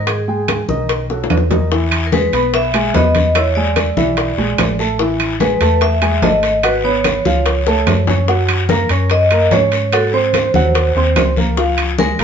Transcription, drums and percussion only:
0.07 high bongo, high conga, high timbale, claves
0.28 high conga
0.48 high bongo, high conga, high timbale, low timbale, claves
0.69 high bongo, high conga
0.89 high bongo, high conga, high timbale
1.10 high bongo, high conga
1.24 low bongo
1.30 high conga, high timbale, claves
1.37 low bongo
1.51 low bongo, high conga, low timbale
1.71 high bongo, high conga, long guiro
1.91 high conga, high timbale, claves
2.12 high bongo, high conga, low timbale, short guiro
2.33 high bongo, high timbale, short guiro
2.53 high bongo, high conga, high timbale, long guiro
2.74 high bongo, high conga, high timbale, claves
2.94 high bongo, low bongo, high conga, low timbale, short guiro
3.15 high bongo, high conga, high timbale, short guiro
3.35 high bongo, high conga, high timbale, long guiro, claves
3.56 high conga
3.76 high bongo, high conga, high timbale, low timbale, short guiro, claves
3.97 high bongo, high conga, short guiro
4.17 high bongo, high conga, high timbale, long guiro
4.38 high bongo, high conga
4.58 high bongo, low bongo, high conga, high timbale, low timbale, short guiro, claves
4.79 high bongo, short guiro
4.99 high bongo, high conga, long guiro
5.20 high conga, high timbale, claves
5.40 high bongo, high conga, low timbale, short guiro
5.61 high bongo, high timbale, short guiro
5.81 high bongo, high conga, high timbale, long guiro
6.02 high bongo, high conga, high timbale, claves
6.22 high bongo, low bongo, high conga, low timbale, short guiro
6.43 high bongo, high timbale, short guiro
6.63 high bongo, high conga, high timbale, long guiro, claves
6.84 high conga
7.04 high bongo, high conga, high timbale, low timbale, short guiro, claves
7.25 high bongo, high conga, short guiro
7.46 high bongo, high conga, high timbale, long guiro
7.67 high bongo, high conga
7.87 high conga, high timbale, low timbale, short guiro, claves
8.07 low bongo, high conga, short guiro
8.28 high bongo, high conga, long guiro
8.48 high conga, high timbale, claves
8.69 high bongo, high conga, low timbale, short guiro
8.89 high bongo, high timbale, short guiro
9.10 high bongo, high conga, high timbale, long guiro
9.31 high bongo, high conga, high timbale, claves
9.51 high bongo, low bongo, high conga, low timbale, short guiro
9.72 high bongo, high timbale, short guiro
9.92 high bongo, high conga, high timbale, long guiro, claves
10.13 high conga
10.33 high bongo, high conga, high timbale, low timbale, short guiro, claves
10.54 high bongo, high conga, short guiro
10.74 high bongo, high conga, high timbale, long guiro
10.95 high bongo, high conga
11.16 high bongo, low bongo, high conga, high timbale, low timbale, short guiro, claves
11.36 high bongo, high conga, short guiro
11.57 high bongo, high conga, long guiro
11.78 high conga, high timbale, claves
11.98 high bongo, high conga, low timbale, short guiro
12.19 high bongo, high timbale, short guiro

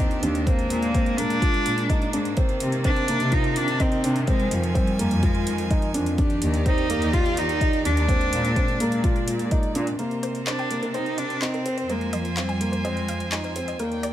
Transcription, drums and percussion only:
0.11 closed hi-hat
0.23 closed hi-hat
0.35 closed hi-hat
0.47 kick, closed hi-hat
0.59 closed hi-hat
0.70 closed hi-hat
0.83 closed hi-hat
0.94 kick, closed hi-hat
1.06 closed hi-hat
1.18 closed hi-hat
1.30 closed hi-hat
1.42 kick, closed hi-hat
1.54 closed hi-hat
1.66 closed hi-hat
1.78 closed hi-hat
1.90 kick, closed hi-hat
2.02 closed hi-hat
2.13 closed hi-hat
2.25 closed hi-hat
2.37 kick, closed hi-hat
2.49 closed hi-hat
2.60 closed hi-hat
2.72 closed hi-hat
2.84 kick, closed hi-hat
2.96 closed hi-hat
3.08 closed hi-hat
3.20 closed hi-hat
3.32 kick, closed hi-hat
3.44 closed hi-hat
3.56 closed hi-hat
3.68 closed hi-hat
3.80 kick, closed hi-hat
3.92 closed hi-hat
4.04 closed hi-hat
4.16 closed hi-hat
4.27 kick, closed hi-hat
4.40 closed hi-hat
4.51 closed hi-hat
4.64 closed hi-hat
4.75 kick, closed hi-hat
4.87 closed hi-hat
4.99 closed hi-hat
5.11 closed hi-hat
5.23 kick, closed hi-hat
5.35 closed hi-hat
5.47 closed hi-hat
5.58 closed hi-hat
5.71 kick, closed hi-hat
5.82 closed hi-hat
5.94 closed hi-hat
6.06 closed hi-hat
6.18 kick, closed hi-hat
6.30 closed hi-hat
6.42 closed hi-hat
6.54 closed hi-hat
6.66 kick, closed hi-hat
6.78 closed hi-hat
6.90 closed hi-hat
7.02 closed hi-hat
7.13 kick, closed hi-hat
7.26 closed hi-hat
7.37 closed hi-hat
7.49 closed hi-hat
7.61 kick, closed hi-hat
7.73 closed hi-hat
7.85 closed hi-hat
7.97 closed hi-hat
8.08 kick, closed hi-hat
8.21 closed hi-hat
8.33 closed hi-hat
8.45 closed hi-hat
8.56 kick, closed hi-hat
8.68 closed hi-hat
8.80 closed hi-hat
8.92 closed hi-hat
9.04 kick, closed hi-hat
9.16 closed hi-hat
9.28 closed hi-hat
9.39 closed hi-hat
9.51 kick, closed hi-hat
9.63 closed hi-hat
9.75 closed hi-hat
9.87 closed hi-hat
9.99 closed hi-hat
10.11 closed hi-hat
10.23 closed hi-hat
10.35 closed hi-hat
10.47 clap, closed hi-hat
10.59 closed hi-hat
10.71 closed hi-hat
10.83 closed hi-hat
10.94 closed hi-hat
11.06 closed hi-hat
11.18 closed hi-hat
11.30 closed hi-hat
11.42 clap, closed hi-hat
11.54 closed hi-hat
11.66 closed hi-hat
11.78 closed hi-hat
11.90 closed hi-hat
12.01 closed hi-hat
12.13 closed hi-hat
12.25 closed hi-hat
12.37 clap, closed hi-hat
12.49 closed hi-hat
12.61 closed hi-hat
12.73 closed hi-hat
12.85 closed hi-hat
12.97 closed hi-hat
13.08 closed hi-hat
13.20 closed hi-hat
13.32 clap, closed hi-hat
13.44 closed hi-hat
13.56 closed hi-hat
13.68 closed hi-hat
13.79 closed hi-hat
13.92 closed hi-hat
14.03 closed hi-hat

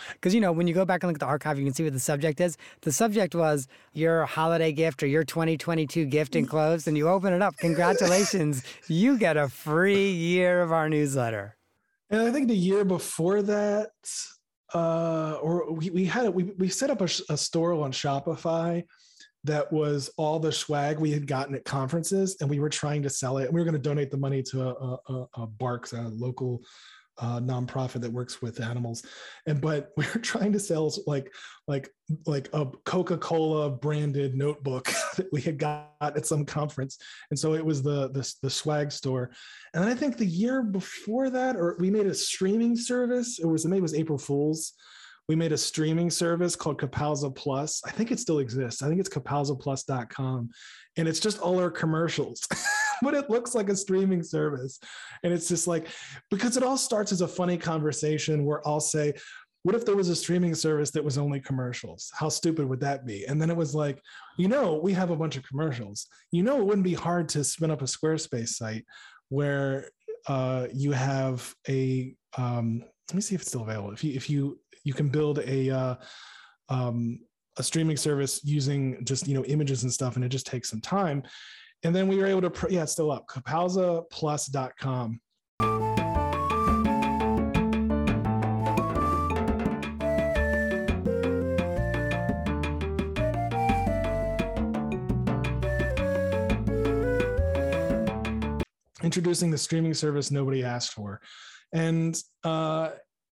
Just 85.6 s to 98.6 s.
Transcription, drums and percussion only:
85.62 high bongo, high conga, high timbale
85.80 high bongo, high conga
85.97 high bongo, high conga, high timbale, low timbale, claves
86.15 high conga
86.32 high bongo, high conga, high timbale
86.49 high bongo, high conga, high timbale, claves
86.67 high bongo, low bongo, high conga, low timbale
86.84 high bongo, high conga, high timbale
87.02 high bongo, high conga, high timbale, claves
87.20 high bongo, high conga, high timbale
87.37 high bongo, high conga, low timbale
87.54 high bongo, high conga, low conga, high timbale, claves
87.72 high bongo, high conga, high timbale
87.90 high conga
88.07 high bongo, low bongo, high conga, high timbale, low timbale, claves
88.25 high bongo, high conga
88.42 high bongo, high conga, high timbale
88.60 high bongo, high conga
88.66 high timbale
88.77 high bongo, high conga, claves
88.90 low timbale
88.95 high bongo, high conga
89.02 low timbale
89.13 high bongo, high conga
89.30 low bongo, high conga, claves
89.36 low timbale
89.48 low bongo, high conga, low timbale
89.59 low timbale
89.65 low bongo, high conga
89.71 low timbale
89.83 high bongo, high conga, high timbale, claves
90.01 high bongo, high conga, high timbale
90.18 high bongo, high conga, high timbale
90.35 high conga, high timbale, claves
90.53 high bongo, high conga
90.71 high bongo, high conga, high timbale
90.88 high bongo, low bongo, high conga, high timbale, low timbale, claves
91.05 high bongo, high conga
91.23 high bongo, high conga, high timbale
91.41 high bongo, high conga
91.58 high bongo, high conga, high timbale, claves
91.94 high bongo, high conga, high timbale
92.11 high bongo, high conga, high timbale, claves
92.29 high bongo, low bongo, high conga
92.46 high bongo, high conga, high timbale
92.63 high bongo, high conga, high timbale, claves
92.81 high bongo, high conga, high timbale
92.99 high bongo, high conga, high timbale
93.16 high conga, high timbale, claves
93.34 high bongo, high conga
93.51 high bongo, high conga, high timbale
93.69 high bongo, low bongo, high conga, high timbale, claves
93.87 high bongo, high conga
94.04 high bongo, high conga, high timbale
94.22 high bongo, high conga
94.39 high bongo, high conga, high timbale, claves
94.57 high timbale
94.74 high bongo, high conga, high timbale
94.92 high bongo, high conga, claves
95.09 high bongo, low bongo, high conga
95.27 high bongo, high conga, low timbale
95.44 high bongo, high conga, high timbale, claves
95.62 high bongo, high conga, high timbale
95.79 high bongo, high conga, high timbale
95.97 high conga, high timbale, claves
96.15 high bongo, high conga
96.32 high bongo, high conga, high timbale
96.50 high bongo, low bongo, high conga, high timbale, low timbale, claves
96.67 high bongo, high conga
96.85 high bongo, high conga, high timbale
97.02 high bongo, high conga
97.20 high bongo, high conga, high timbale, claves
97.55 high bongo, high conga, high timbale
97.72 high bongo, high conga, high timbale, claves
97.90 high bongo, low bongo, high conga, low timbale
98.07 high bongo, high conga, high timbale
98.25 high bongo, high conga, high timbale, claves
98.42 high bongo, high conga, high timbale
98.60 high conga, high timbale

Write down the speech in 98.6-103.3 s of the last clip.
introducing the streaming service nobody asked for. And uh,